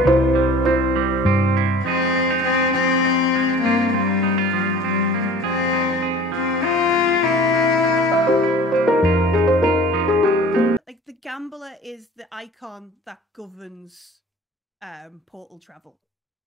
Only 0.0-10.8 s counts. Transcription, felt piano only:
\new Staff \with { instrumentName = "Felt piano" } { \time 3/4 \key f \minor \tempo 4 = 100 << { c''4 c''4. r8 | r2. | r2. | r2. |
r4. e''16 c''8. c''16 bes'16~ | bes'8 aes'16 c''16 bes'8. aes'16 g'8 g'8 | } \\ { e'4 e'4. r8 | r2. | r2. | r2. |
r4. r16 <e' g'>4 ees'16~ | ees'4 ees'4. <bes c'>8 | } >> }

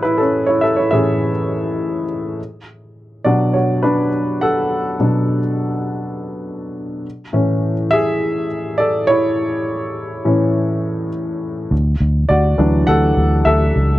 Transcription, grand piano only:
<<
  \new Staff \with { instrumentName = "Grand piano" } { \time 4/4 \key a \major \tempo 4 = 103 <e' b'>16 <cis' a'>8 <e' cis''>16 <a' e''>16 <e' cis''>16 <gis' e''>2 r8 | r4. <fis' d''>8 <fis' cis''>8 <d' b'>4 <a' fis''>8~ | <a' fis''>8 r2. r8 | r4. <gis' e''>4 r8 <a' d''>8 <e' cis''>8~ |
<e' cis''>2. r4 | r4 <fis' d''>4 <a' fis''>4 <a' e''>4 | }
  \new Staff \with { instrumentName = "Grand piano" } { \clef bass \time 4/4 \key a \major r4. <a, e cis'>8 r2 | r4. <b, fis d'>4. r4 | r8 <b, fis d'>8 r2. | r8 <a, e cis'>8 r2. |
r4. <a, e cis'>4. r4 | r4. <e fis d'>4. r4 | }
>>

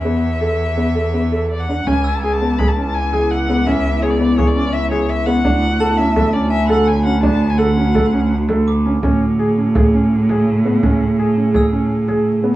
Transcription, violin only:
\new Staff \with { instrumentName = "Violin" } { \time 5/4 \key cis \phrygian \tempo 4 = 167 e''1 d''16 fis''8. | gis''8. a''16 gis''16 a''8. b''16 a''8. gis''4 fis''4 | e''4 cis''16 d''8. cis''16 d''8. e''8 cis''8 e''8 fis''8~ | fis''4. e''4 d''8 e''8 fis''8 gis''8 fis''8 |
a''8. gis''16 fis''2 r2 | r1 r4 | r1 r4 | }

